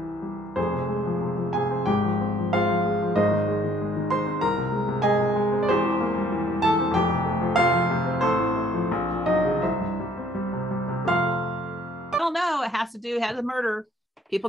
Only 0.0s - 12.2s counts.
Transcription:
Already playing: C2 E3 G3 E4 G4 C5
0.22 G3
0.56 F1 F2 C4 G#4 C5
0.73 C3
0.89 G#3
1.06 F3
1.21 C3
1.37 F3
1.53 C3 G#4 G#5
1.71 C4
1.86 G#1 G#2 G4 G5
2.04 F3
2.21 C4
2.39 F3
2.53 G#3 F4 C5 F5
2.69 F3
2.85 G#3
3.02 F3
3.15 G#1 G#2 D#4 C5 D#5
3.31 D#3
3.48 G#3
3.64 D#3
3.81 G#3
3.96 D#3
4.10 G#3 C5 C6
4.27 C4
4.41 C2 A#4 A#5
4.57 C3
4.72 G#3
4.88 C3
5.02 G#3 G#4 D#5 G#5
5.19 C3
5.36 G#3
5.52 C4
5.63 D5
5.69 E1 E2 C4 G4 C5
5.85 E3
6.01 A#3
6.17 G3
6.32 E3
6.48 G3
6.62 E3 A4 A5
6.80 C4
6.91 F1 F2 G5
6.95 G4
7.10 C3
7.26 A3
7.41 F3
7.56 C3 F4 C5 F5
7.73 F3
7.90 C3
8.06 C4
8.21 A1 C4 A4 C5
8.39 A2
8.55 A3
8.74 F3
8.92 A#1
9.11 A#2
9.26 F#3 D#4 D#5
9.45 C#3
9.62 C2 E4 C5 E5
9.80 G2
10.00 G3
10.17 C4
10.35 G3
10.53 C3
10.71 G3
10.88 C3
11.05 F2 C3 A3 F4 F5 C6 F6
12.13 D5 D6

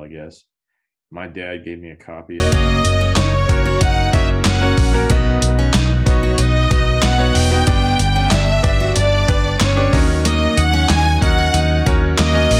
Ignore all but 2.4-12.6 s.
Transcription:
Already playing: A#3 D#4 F#4 C#5 D#5
2.52 F#1 C#3 F#3 A#3 C#4 F#4 C#5 D#5, kick, closed hi-hat
2.84 F#1, closed hi-hat
3.01 C#4
3.16 F#1 D#4 C#5, snare, clap, closed hi-hat
3.49 F#1 A#3 C#4 F#4 A#4, kick, closed hi-hat
3.65 F#4
3.81 F#1 D#4 F#5, kick, closed hi-hat
4.13 F#1 A#3 C#4 D#4 F#4 C#5 E5, kick, closed hi-hat
4.44 F#1 C#4 F#5, snare, clap, closed hi-hat
4.61 A#3 C#4 F#4 C#5
4.78 A#1, kick, open hi-hat
4.93 A#3 C#4 F#4 A#4
5.09 B1 B2 D#3 B3 D#4 F#4 D#5, kick, closed hi-hat
5.42 B1, closed hi-hat
5.59 C#4
5.73 B1 D#4, snare, clap, closed hi-hat
6.06 B1 B3 D#4 F#4 C#5 D#5, kick, snare, closed hi-hat
6.23 F#4
6.38 B1 D#4 D#5, closed hi-hat
6.70 B1 B3 D#4 F#4 D#5, kick, closed hi-hat
7.02 B1 B3 F#5, snare, clap, closed hi-hat
7.18 B3 D#4 F#4 C#5
7.35 E1 G5, open hi-hat
7.51 B3 D#4 F#4 D#5
7.67 G1 G2 D3 G3 B3 D4 G4 D5, kick, closed hi-hat
7.99 G1, closed hi-hat
8.16 C#4
8.31 G1 D4 E5, snare, clap, closed hi-hat
8.63 G1 B3 D4 G4 D5, kick, closed hi-hat
8.80 F#4
8.96 G1 D4 D5, closed hi-hat
9.28 G1 B3 D4 G4 B4, kick, closed hi-hat
9.60 G1 C#4 C#5, snare, clap, closed hi-hat
9.76 B3 D4 G4 D5
9.93 D#2 D#3 F#3 C#4 F#4 A#4 D#5, kick, open hi-hat
10.25 A#3 D#5, closed hi-hat
10.57 D#2 F#5, closed hi-hat
10.73 C#4
10.89 D#2 D#4 G#5, snare, clap, closed hi-hat
11.21 D#2 C#4 F#4 A#4 D#5 F#5, kick, closed hi-hat
11.38 F#4
11.54 D#2 D#4, closed hi-hat
11.86 D#2 C#4 D#4 F#4 A#4 C#5, kick, closed hi-hat
12.18 D#2 A#3 D#5, snare, clap, closed hi-hat
12.34 C#4 F#4 A#4 D#5
12.51 A#1, open hi-hat

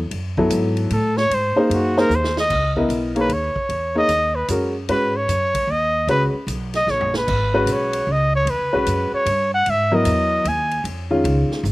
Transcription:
Already playing: E2
0.11 F#2, ride
0.37 F#3 B3 E4 A4, kick
0.50 G#2, hi-hat pedal, ride
0.77 ride
0.90 A2 A4, ride
1.17 C#5, snare
1.30 G#2, ride
1.34 C5
1.56 A#3 D#4 G#4 C5, muted upright bass stroke
1.70 F#2 F#4, ride
1.97 A#3 D#4 G#4 A#4 C5, snare
2.09 D#2, hi-hat pedal
2.15 C5
2.24 snare
2.37 D#5, snare
2.50 C#2, kick, crash
2.76 B3 E4 A#4 D#5, kick
2.89 B1, hi-hat pedal, ride
3.15 A#3 D#4 G#4 C#5, ride
3.20 B4
3.29 D#2, ride
3.33 C#5
3.56 kick
3.69 E2, ride
3.95 A#3 D#4 G#4 C#5 D#5
4.08 D#2, hi-hat pedal, ride
4.35 B4
4.48 F#2 G#3 C#4 F#4 A#4, hi-hat pedal, ride
4.89 G#2 G#3 C#4 F#4 B4, ride
5.16 C#5
5.28 F#2, hi-hat pedal, ride
5.55 kick, ride
5.67 D#2 D#5
6.07 C#2 G#3 C#4 F#4 B4, ride
6.47 B1, hi-hat pedal, ride
6.74 D#5, snare, ride
6.87 A#1 C#5, snare
7.01 floor tom
7.14 B4, snare
7.27 G#1, kick, crash
7.53 G#3 C#4 F#4 B4
7.66 B1, hi-hat pedal, ride
7.73 C#5
7.93 ride
8.07 C#2
8.12 D#5
8.35 C#5
8.45 E2, ride
8.50 B4
8.59 C#2
8.72 B1 G#3 C#4 F#4 B4
8.86 F#2, hi-hat pedal, ride
9.12 C#5, muted upright bass stroke
9.26 G2, ride
9.54 F#5
9.66 G#2 E5, ride
9.92 F#3 B3 E4 A#4 D#5
10.05 E2, hi-hat pedal, ride
10.45 D#2 G#5, ride
10.71 ride
10.84 F2, ride
11.10 D#3 G#3 C#4 F4
11.24 C#2, ride
11.51 snare
11.63 G#1, hi-hat pedal

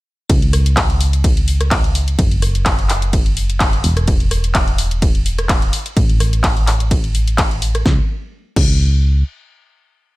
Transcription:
0.30 C#2, kick, closed hi-hat, ride
0.42 closed hi-hat
0.53 cross-stick, open hi-hat
0.66 closed hi-hat
0.77 kick, clap, closed hi-hat, ride
0.90 closed hi-hat
1.01 open hi-hat
1.13 closed hi-hat
1.24 kick, closed hi-hat, ride
1.37 closed hi-hat
1.48 open hi-hat
1.61 cross-stick, closed hi-hat
1.71 kick, clap, closed hi-hat, ride
1.84 closed hi-hat
1.95 open hi-hat
2.08 closed hi-hat
2.19 F#1, kick, closed hi-hat, ride
2.31 closed hi-hat
2.42 cross-stick, open hi-hat
2.55 closed hi-hat
2.66 kick, clap, closed hi-hat, ride
2.79 closed hi-hat
2.89 clap, open hi-hat
3.02 closed hi-hat
3.13 kick, closed hi-hat, ride
3.26 closed hi-hat
3.37 open hi-hat
3.50 closed hi-hat
3.60 kick, clap, closed hi-hat, ride
3.73 closed hi-hat
3.84 E1, open hi-hat
3.97 cross-stick, closed hi-hat
4.08 kick, closed hi-hat, ride
4.20 closed hi-hat
4.31 cross-stick, open hi-hat
4.44 closed hi-hat
4.55 kick, clap, closed hi-hat, ride
4.68 closed hi-hat
4.78 open hi-hat
4.91 closed hi-hat
5.02 kick, closed hi-hat, ride
5.15 closed hi-hat
5.26 open hi-hat
5.39 cross-stick, closed hi-hat
5.49 kick, clap, closed hi-hat, ride
5.62 closed hi-hat
5.73 open hi-hat
5.86 closed hi-hat
5.97 A1, kick, closed hi-hat, ride
6.09 closed hi-hat
6.20 cross-stick, open hi-hat
6.33 closed hi-hat
6.44 kick, clap, closed hi-hat, ride
6.57 closed hi-hat
6.67 clap, open hi-hat
6.80 closed hi-hat
6.91 kick, closed hi-hat, ride
7.04 closed hi-hat
7.15 open hi-hat
7.28 closed hi-hat
7.38 kick, clap, closed hi-hat, ride
7.51 closed hi-hat
7.62 open hi-hat
7.75 cross-stick, closed hi-hat
7.86 C#2, kick, snare
8.56 C#2, kick, crash

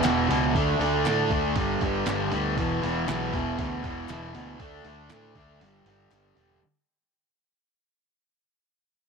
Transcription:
0.04 E1 E2 B2 E3, snare, clap, open hi-hat
0.28 C#2 E2 B2 E3, open hi-hat
0.54 D2 D3 A3 D4, kick, open hi-hat
0.79 D2 D3 A3 D4, open hi-hat
1.05 A2 D3 A3 D4, snare, clap, open hi-hat
1.30 D2 D3 A3 D4, kick, open hi-hat
1.55 G1 G2 D3 G3, kick, open hi-hat
1.81 G1 G2 D3 G3, kick, open hi-hat
2.06 G1 G2 D3 G3, snare, clap, open hi-hat
2.32 D2 G2 D3 G3, open hi-hat
2.57 E1 E2 B2 E3, kick, open hi-hat
2.83 E1 E2 B2 E3, open hi-hat
3.07 B1 E2 B2 E3, snare, clap, open hi-hat
3.33 E1 E2 B2 E3, kick, open hi-hat
3.58 D2 E2 B2 E3, kick, open hi-hat
3.83 E1 E2 B2 E3, kick, open hi-hat
4.09 E1 E2 B2 E3, snare, clap, open hi-hat
4.35 D2 E2 B2 E3, open hi-hat
4.60 D2 D3 A3 D4, kick, open hi-hat
4.84 D2 D3 A3 D4, open hi-hat
5.09 A2 D3 A3 D4, snare, clap, open hi-hat
5.35 D2 D3 A3 D4, kick, open hi-hat
5.60 G1 G2 D3 G3, open hi-hat
5.85 G1 G2 D3 G3, open hi-hat
6.11 G1 G2 D3 G3, clap, open hi-hat
6.36 E1 G2 D3 G3, open hi-hat

